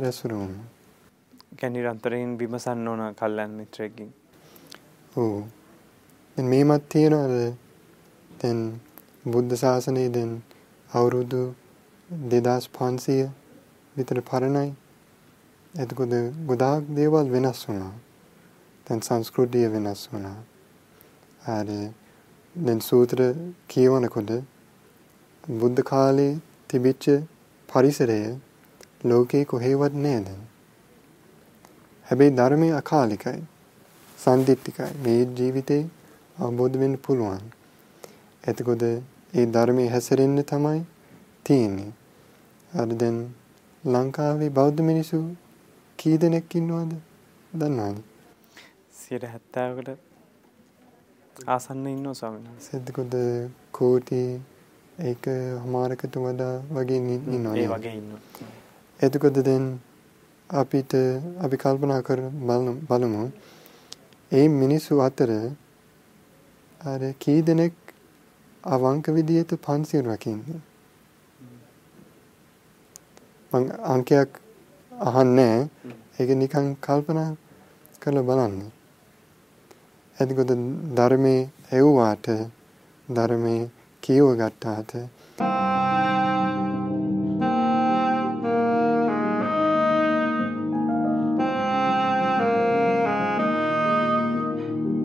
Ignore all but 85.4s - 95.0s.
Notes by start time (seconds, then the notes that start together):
85.40 C2 C4
85.57 G2
85.74 C3
85.90 D#3
86.06 G2
86.23 D#3
86.40 G2
86.57 G3
86.73 C3
86.90 D#3
87.06 G2
87.23 D#3
87.39 D#2 C4
87.56 A#2
87.73 D#3
87.89 G3
88.07 A#2
88.22 G4
88.40 A#2 A#3
88.56 A#3
88.72 D#3
89.06 A#2 G#3
89.22 G3
89.40 G#2 D#4
89.57 D#3
89.73 A#3
89.91 D#3
90.07 A#3
90.23 D#3
90.39 G#2
90.55 D#3
90.72 A#3 G#5
90.88 D#3 F5
91.04 A#3 D#5
91.21 D#3
91.38 C#2 C4
91.54 G#2
91.71 C#3
91.87 F3
92.04 G#2
92.21 F3
92.38 G#2 A#3
92.54 F3
92.70 C#3
92.87 F3
93.04 G#2 G#3
93.20 F3
93.36 D#2 D#4
93.53 A#2
93.69 D#3
93.85 G#3
94.01 A#2
94.18 G#3
94.34 D#2
94.51 A#2
94.67 D#3
94.85 G3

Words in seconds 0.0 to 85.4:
ඇසුර වුණා. කියන්නේ නිරන්තරයෙන් විමසන්න ඕන කල්යාණ මිත්‍රයෙක්ගෙන්. ඔව්. දැන් මේමත් තියෙනවා දැන් බුද්ධ ශාසනයේ දැන් අවුරුදු 2500 විතර පරණයි. එතකොට ගොඩාක් දේවල් වෙනස් වුණා. දැන් සංස්කෘතිය වෙනස් වුණා. හරි දැන් සූත්‍ර කියවනකොට බුද්ධ කාලේ තිබිච්ච පරිසරය ලෝකේ කොහෙවත් නෑ දැන්. හැබැයි ධර්මයේ අකාලිකයි. සම්දිත්තිකයි. මේ ජීවිතේ අවබෝධ වෙන්න පුළුවන්. එතකොට ඒ ධර්මයේ හැසිරෙන්න තමයි තියෙන්නේ. අර දැන් ලංකාවේ බෞද්ධ මිනිස්සු කී දෙනෙක් ඉන්නවද? දන්නවද? 70කට ආසන්න ඉන්නවා ස්වාමීන් වහන්සේ. එතකොට කෝටි ඒක හමාරකට වඩා වගේ ඉන්නවා. ඒ වගේ ඉන්නවා. එතකොට දැන් අපිට අපි කල්පනා කර බලමු ඒ මිනිස්සු අතර අර කී දෙනෙක් අවංක විදියට පන්සිල් රකින්නේ මං අංකයක් අහන්නේ ඒක නිකන් කල්පනා කරලා බලන්න එතකොට ධර්මයේ ඇව්වාට ධර්මයේ කියව ගත්තාට